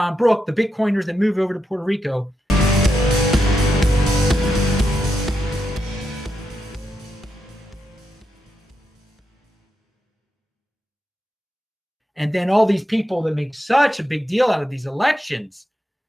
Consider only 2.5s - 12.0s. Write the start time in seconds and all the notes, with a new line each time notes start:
Already playing: G2 D3 D5
2.60 G1 D3 G3, closed hi-hat
2.73 closed hi-hat
2.84 G1 G2 D3 G3 B4, kick, closed hi-hat
3.11 closed hi-hat
3.33 G1 G2 D3 G3, kick, snare, closed hi-hat
3.58 G1, closed hi-hat
3.81 G1 G2 D3 G3 B4, kick, closed hi-hat
4.06 G1, closed hi-hat
4.18 closed hi-hat
4.30 E2 G2 D3 G3, kick, snare, closed hi-hat
4.43 snare, closed hi-hat
4.54 G1 D3 G3, closed hi-hat
4.67 closed hi-hat
4.79 D2 G2 D3 G3 B4, kick, closed hi-hat
4.92 closed hi-hat
5.04 G1, closed hi-hat
5.16 closed hi-hat
5.28 G1 G2 D3 G3, kick, snare, closed hi-hat
5.52 G1, closed hi-hat
5.76 A1 A2 E3 A3, kick, crash
6.01 D2, closed hi-hat
6.14 closed hi-hat
6.25 A1 A2 E3 A3, kick, snare, closed hi-hat
6.38 closed hi-hat
6.49 A1 E3 A3, closed hi-hat
6.62 closed hi-hat
6.73 A1 A2 E3 A3 C5, kick, closed hi-hat
6.99 closed hi-hat
7.22 A1 A2 E3 A3, kick, snare, closed hi-hat
7.48 A1, closed hi-hat
7.71 A1 A2 E3 A3, kick, closed hi-hat
7.96 A1, closed hi-hat
8.09 closed hi-hat
8.19 G2 A2 E3 A3, kick, snare, closed hi-hat
8.35 snare, closed hi-hat
8.43 A1 E3 A3, closed hi-hat
8.58 closed hi-hat
8.68 E1 A2 E3 A3, kick, closed hi-hat
8.83 closed hi-hat
8.95 A1, closed hi-hat
9.06 closed hi-hat
9.17 A1 A2 E3 A3, kick, snare, closed hi-hat
9.43 A1, closed hi-hat